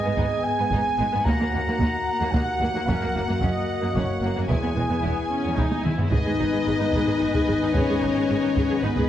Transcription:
Already playing: B3 G#4 D#5 G#5
0.03 G#2 B3
0.17 G#1 G#2 B3 D#4, taiko
0.45 G#5
0.58 G#2 B3
0.70 G#1 G#2 B3 D#4, taiko
0.97 G#1 G#2 G#3 B3
1.12 G#2 B3
1.24 D#2 A#3 D#4 F#4 F#5 A#5, taiko
1.40 D#2 A#3
1.52 D#2 A#3
1.66 D#2 A#3
1.79 D#2 A#3 D#4, taiko
2.20 D#2 A#3
2.32 D#2 A#3 D#4 F#5, taiko
2.60 D#2 A#3
2.74 D#2 A#3
2.86 F#1 F#2 A#3 C#4 A#4, taiko
3.01 F#2 A#3
3.13 F#1 F#2 A#3
3.27 F#2 A#3
3.40 F#1 F#2 A#3 C#4 D#5, taiko
3.81 F#2 A#3
3.94 F#1 F#2 A#3 C#4 C#5, taiko
4.20 F#1 F#2 A#3
4.35 F#2 A#3
4.48 E1 E2 B3 E4 G#4 G#5, taiko
4.53 B3 E4
4.62 E2 B3
4.75 E1 E2 G#3 B3
4.89 E2 B3
5.01 E1 E2 B3 E4, taiko
5.30 C#4
5.43 E2 B3
5.57 E1 E2 D#4 E4, taiko
5.71 taiko high
5.83 E1 E2 G#3 E4, taiko mid
5.97 E2 B3, taiko low
6.09 G#1 G#2 D#3 B3 D#4 G#4 B4 D#5 G#5, taiko
6.25 G#2 G#4
6.39 G#1 G#2 D#4
6.52 G#2 G#4
6.66 G#1 G#2 G#4
6.79 G#2 D#4
6.92 G#1 G#2 G#4, taiko
7.06 G#2 G#4
7.19 G#1 G#2 D#4
7.34 G#2 G#4, taiko
7.47 G#1 G#2 G#4
7.62 G#2 D#4
7.73 G#1 G#2 C#4 G#4 C#5, taiko
7.88 G#2 G#4
8.01 G#1 G#2 D#4
8.15 G#2 G#4
8.28 G#1 G#2 G#4
8.42 G#2 D#4
8.55 G#1 G#2 G#4, taiko
8.70 G#2 G#4
8.82 G#1 G#2 B3 D#4 B4
8.96 G#2 G#4, taiko

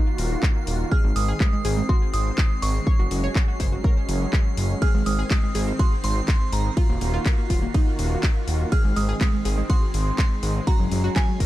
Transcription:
Already playing: D#3 A#3 D#4 F4 F#4 A#5 C7
0.18 D#1, open hi-hat
0.43 kick, clap
0.67 D#1, open hi-hat
0.91 G#3 C4 G#4 F6, kick
1.04 G#1 G#3
1.16 G#1 G#3 D#6, open hi-hat
1.28 G#4
1.40 G#3, kick, clap
1.53 G#3
1.65 G#1 G#4, open hi-hat
1.77 G#3
1.89 F#4 C6, kick
2.13 G#1 D#6, open hi-hat
2.38 kick, clap
2.62 G#1 C#6, open hi-hat
2.87 F#3 C#4 C#5, kick
2.99 F#1 F#4
3.11 F#1 F#4, open hi-hat
3.24 C#5
3.35 F#4, kick, clap
3.48 F#4
3.60 F#1 C5, kick, open hi-hat
3.72 F#4
3.84 A#4, kick
4.09 F#1, open hi-hat
4.33 kick, clap
4.57 F#1, open hi-hat
4.82 D#3 C4 G#4 F6, kick, ride
4.94 G#1 G#3
5.06 G#1 G#3 D#6, open hi-hat
5.19 G#4
5.31 G#3, kick, clap, ride
5.43 G#3
5.55 G#1 G#4, open hi-hat
5.67 G#3
5.79 F#4 C6, kick, ride
6.04 G#1 C6, open hi-hat
6.28 kick, clap, ride
6.52 G#1 A#5, open hi-hat
6.77 A#3 F4 F#4, kick, ride
6.89 D#1 A#3
7.01 D#1 A#3, open hi-hat
7.14 F4
7.26 A#3, kick, clap, ride
7.38 A#3
7.50 D#1 F4, kick, open hi-hat
7.62 A#3
7.74 D#4, kick, ride
7.99 D#1, open hi-hat
8.23 kick, clap, ride
8.48 D#1, open hi-hat
8.72 G#3 C4 G#4 F6, kick, ride
8.84 G#1 G#3
8.96 G#1 G#3 D#6, open hi-hat
9.09 G#4
9.21 G#3, kick, clap, ride
9.33 G#3
9.45 G#1 G#4, open hi-hat
9.58 G#3
9.70 F#4 C6, kick, ride
9.94 G#1, open hi-hat
10.18 C6, kick, clap, ride
10.43 G#1, open hi-hat
10.67 F#3 C#4 F#4 A#5, kick, ride
10.80 F#1 F#3
10.92 F#1 F#3, open hi-hat
11.04 F#4
11.16 F#3 G#5, kick, clap, ride
11.28 F#3
11.40 F#1 A#4, kick, open hi-hat

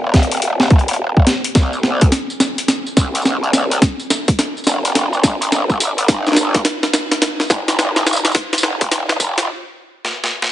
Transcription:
Already playing: D#1
0.14 D#1, kick, snare, closed hi-hat
0.23 closed hi-hat
0.32 closed hi-hat
0.37 closed hi-hat
0.42 closed hi-hat
0.60 snare
0.70 kick, closed hi-hat
0.79 closed hi-hat
0.88 closed hi-hat
0.93 closed hi-hat
0.99 D#1
1.17 kick
1.27 snare, closed hi-hat
1.44 closed hi-hat
1.55 C2, kick, snare, closed hi-hat, tambourine
1.73 tambourine
1.83 snare
2.01 kick, closed hi-hat, tambourine
2.12 snare, closed hi-hat, tambourine
2.30 tambourine
2.40 snare, tambourine
2.58 closed hi-hat, tambourine
2.68 snare, closed hi-hat, tambourine
2.87 tambourine
2.97 C2, kick, snare, closed hi-hat, tambourine
3.15 closed hi-hat, tambourine
3.22 snare, tambourine
3.25 tambourine
3.43 tambourine
3.53 snare, closed hi-hat, tambourine
3.71 closed hi-hat, tambourine
3.82 kick, snare, closed hi-hat, tambourine
4.00 tambourine
4.10 snare, tambourine
4.28 kick, closed hi-hat, tambourine
4.39 snare, closed hi-hat, tambourine
4.57 tambourine
4.64 snare, tambourine
4.67 F1, tambourine
4.85 closed hi-hat, tambourine
4.95 snare, closed hi-hat, tambourine
5.13 tambourine
5.23 G#1, kick, snare, closed hi-hat, tambourine
5.42 closed hi-hat, tambourine
5.52 snare, tambourine
5.70 kick, tambourine
5.80 closed hi-hat, tambourine
5.98 closed hi-hat, tambourine
6.08 G1, kick, snare, closed hi-hat, tambourine
6.27 snare, tambourine
6.28 snare
6.32 snare
6.35 snare
6.37 snare, tambourine
6.54 kick, snare, closed hi-hat
6.65 snare, closed hi-hat, tambourine
6.83 snare, tambourine
6.93 snare, tambourine
7.12 snare, closed hi-hat, tambourine
7.22 snare, closed hi-hat, tambourine
7.40 snare, tambourine
7.42 tambourine
7.45 tambourine
7.47 tambourine
7.49 G1, kick, snare, closed hi-hat, tambourine
7.50 tambourine
7.68 snare, closed hi-hat, tambourine
7.79 snare, tambourine
7.96 snare, tambourine
8.06 snare, tambourine
8.13 tambourine
8.16 tambourine
8.25 snare, closed hi-hat, tambourine
8.32 snare, closed hi-hat, tambourine
8.35 kick, tambourine
8.53 snare, closed hi-hat, tambourine
8.58 tambourine
8.63 F1, snare
8.81 kick, closed hi-hat, tambourine
8.92 snare, closed hi-hat, tambourine
9.09 snare, tambourine
9.20 F1, kick, closed hi-hat, tambourine
9.38 snare, closed hi-hat, tambourine
10.05 snare
10.24 snare
10.42 snare

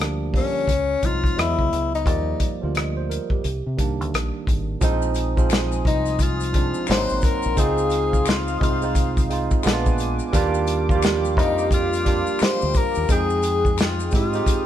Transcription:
Already playing: D2 F3 G3 A#3 D4
0.02 cross-stick
0.33 D3 F3 G3 A#3, kick, open hi-hat
0.37 C#4
0.68 C#2, kick, closed hi-hat
1.02 C2 F3 G#3 C4 D#4 F4, kick, closed hi-hat
1.24 kick, closed hi-hat
1.36 E2 F#3 G#3 B3 E4 D#5, cross-stick, closed hi-hat
1.59 C#2, kick
1.73 C#2, closed hi-hat
1.95 D#4, closed hi-hat
2.05 D#2 F3 G3 A#3 D5, kick, closed hi-hat
2.40 kick, closed hi-hat
2.61 D2 F3 G3 A#3 F4
2.75 D#5, cross-stick, closed hi-hat
2.97 C5
3.10 A#4, closed hi-hat
3.30 G4, kick
3.44 C2, closed hi-hat
3.66 C3
3.77 C2 D#3 G3 A#3 D4, kick, closed hi-hat
4.01 D2, closed hi-hat
4.14 A#1, cross-stick, closed hi-hat
4.47 G#1, kick, closed hi-hat
4.81 A#1 F3 G#3 C4 D#4 C5 G#5 D#6, kick, closed hi-hat, maracas
5.02 maracas
5.14 closed hi-hat, maracas
5.37 F3 G#3 C4 F4, kick, maracas
5.50 finger snap, snare, closed hi-hat, maracas
5.72 maracas
5.85 C2 D#4, kick, closed hi-hat
6.06 closed hi-hat, maracas
6.19 F4, kick, closed hi-hat, maracas
6.40 closed hi-hat, maracas
6.53 F3 G#3 C4 D4, kick, closed hi-hat
6.74 maracas
6.87 G#1 F#3 A#3 C4 D4 A#4 C5 F#5 C6, finger snap, snare, closed hi-hat, maracas
6.97 D#4
7.09 G#1, maracas
7.22 A#4, kick, closed hi-hat, maracas
7.42 A#1, maracas
7.56 C#2 G#3 C4 D#4 F4 G#4 C5 F5 D#6, kick, closed hi-hat, maracas
7.78 maracas
7.90 closed hi-hat, maracas
8.13 kick, maracas
8.26 F4, finger snap, snare, closed hi-hat, maracas
8.48 maracas
8.60 C2 G#3 C4 D#4 F4, kick, closed hi-hat
8.82 G#3 C4 D#4 F4, maracas
8.95 kick, closed hi-hat, maracas
9.17 kick, closed hi-hat, maracas
9.29 G#3 C4 D#4 F4, closed hi-hat
9.51 kick, maracas
9.63 A#1 G#3 B3 D4 E4 B4 G#5 D6, finger snap, snare, closed hi-hat, maracas
9.73 F4
9.86 kick, maracas
9.98 closed hi-hat, maracas
10.19 maracas
10.33 D#2 G3 A#3 D4 F4 G4 F5, kick, closed hi-hat, maracas
10.54 maracas
10.67 closed hi-hat, maracas
10.89 F3 A#3 F4 D5, kick, maracas
10.95 G3
11.02 finger snap, snare, closed hi-hat, maracas
11.25 maracas
11.37 F2 D#4, kick, closed hi-hat
11.58 maracas
11.71 F4, kick, closed hi-hat, maracas
11.93 closed hi-hat, maracas
12.05 G3 A#3 D4 F4, kick, closed hi-hat
12.27 maracas
12.39 finger snap, muted fingered electric bass stroke, snare, closed hi-hat, maracas
12.43 C5
12.62 D2, maracas
12.74 A#4, kick, closed hi-hat, maracas
12.95 D#2, maracas
13.09 F2 G#3 C4 D#4 G#4 G5 D#6, kick, closed hi-hat, maracas
13.30 maracas
13.42 closed hi-hat, maracas
13.65 kick, maracas
13.78 F4, finger snap, snare, closed hi-hat, maracas
14.00 maracas
14.11 G#2 G#3 C4 D#4 G4, kick, closed hi-hat, maracas
14.16 F4
14.33 G#3 C4 D#4 G4, closed hi-hat, maracas
14.46 kick, closed hi-hat, maracas

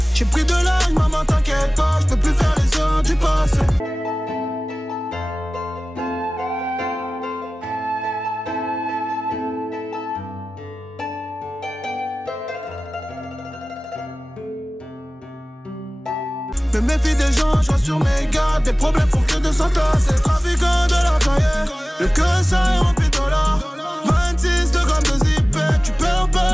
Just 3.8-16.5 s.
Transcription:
Already playing: A2 A3 C4 E4 E5
3.85 E4 A4 E5 A5
4.05 E4 A4 A5
4.27 A3 C4 E4 A4 E5 A5
4.68 E4 A4 E5 A5
4.89 E4 A4 A5
5.11 F2 A4 C5 F5
5.53 A4 C5 F5
5.76 C5 F5
5.95 A3 C4 F4 A4 C5 F5 A5
6.37 A4 C5 F5 G5
6.59 C5 F5
6.78 A3 C4 F4 A4 C5 F5
7.22 A4 C5 F5
7.42 C5 F5
7.61 A2 E4 A4 E5 A5
8.03 E4 A4 E5 A5
8.25 E4 A4 A5
8.45 A3 C4 E4 A4 C5 E5 A5
8.88 E4 A4 E5 A5
9.10 E4 A4 A5
9.29 A3 C4 E4 A4 E5 A5
9.72 E4 A4 E5 A5
9.93 E4 A4 A5
10.15 G2
10.57 D3
10.99 D4 D5 A5
11.41 D3
11.62 D5 G5
11.83 B3 D5 G5
12.26 D3 C5 E5
12.48 C5 F5
12.54 F5
12.63 F2 F5
12.71 F5
12.78 F5
12.86 F5
12.93 F5
13.02 F5
13.09 C3 F5
13.17 F5
13.23 F5
13.31 F5
13.38 F5
13.45 F5
13.52 C4 F5
13.61 F5
13.70 F5
13.76 F5
13.84 F5
13.92 C3 F5
13.98 F5
14.36 A3
14.80 C3
15.22 C3
15.65 G3
16.06 G4 E5 A5
16.48 G3

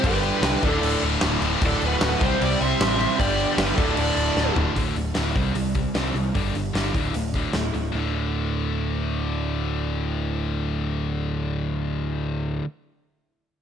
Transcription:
0.03 G1 G2 D3 G3 G4 B4, kick, crash
0.23 crash
0.41 C2, snare, crash
0.62 D1 D2 A2 D3 D4 A4, kick, crash
0.82 D1, crash
1.02 D1, crash
1.21 D1, snare, crash
1.42 D1 D2 A2 D3, crash
1.60 D1 D2 A2 D3, kick, crash
1.66 D4 A4
1.82 D1, crash
1.86 F#4 B4
2.01 D1, snare, crash
2.20 C2 C3 G3 C4, kick, crash
2.24 G4 C5
2.41 C2 G4 D5, crash
2.61 C2 C5 E5, crash
2.80 A1, snare, crash
2.98 C3 G3 C4, crash
3.17 G1 G2 D3 G3 G4 D5, kick, crash
3.40 crash
3.58 G1 G4 B4, snare, crash
3.76 D1 D2 A2 D3 D4 A4, kick, crash
3.95 D1 A4 D5, crash
4.16 D1, crash
4.36 D1, snare
4.55 D1 D2 A2 D3, floor tom
4.76 D1 D2 A2 D3, kick, open hi-hat
4.95 D1 D2 A2, open hi-hat
5.14 D1 D2 A2 D3, snare, open hi-hat
5.36 C2 C3 G3 C4, kick, open hi-hat
5.55 C2 C3 G3, open hi-hat
5.75 C3 G3, kick, open hi-hat
5.94 C2 C3 G3 C4, snare, open hi-hat
6.14 C2 C3 G3, open hi-hat
6.34 G1 G2 D3 G3, kick, open hi-hat
6.54 G1 G2 D3, open hi-hat
6.73 G1 G2 D3 G3, snare, open hi-hat
6.95 D1 D2 A2 D3, kick, open hi-hat
7.14 D1 D2 A2, open hi-hat
7.34 D2 A2 D3, kick, open hi-hat
7.53 D1 D2 A2, snare, open hi-hat
7.73 D1 D2 A2, open hi-hat
7.92 D1 D2 A2
7.96 D3

